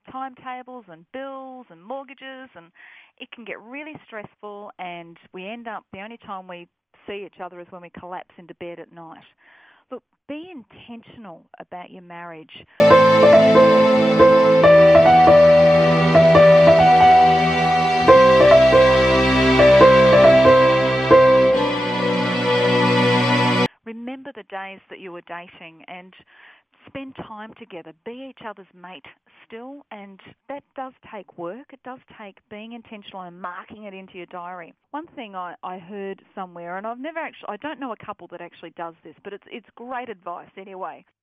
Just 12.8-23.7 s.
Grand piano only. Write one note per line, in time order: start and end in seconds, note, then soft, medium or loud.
12.90 13.21 C5 loud
13.23 13.31 D5 medium
13.33 13.49 E5 medium
13.55 14.16 C5 medium
14.19 14.60 C5 medium
14.63 14.93 D5 loud
14.95 15.03 E5 medium
15.05 15.22 F#5 medium
15.27 16.10 D5 medium
16.15 16.31 E5 medium
16.35 16.65 D5 loud
16.67 16.76 E5 medium
16.79 16.95 F#5 medium
17.00 18.04 F#5 medium
18.08 18.38 C5 loud
18.40 18.48 D5 medium
18.51 18.67 E5 medium
18.72 19.55 C5 medium
19.59 19.75 D5 medium
19.81 20.11 C5 loud
20.13 20.21 D5 medium
20.24 20.40 E5 medium
20.45 21.06 C5 medium
21.11 21.51 C5 medium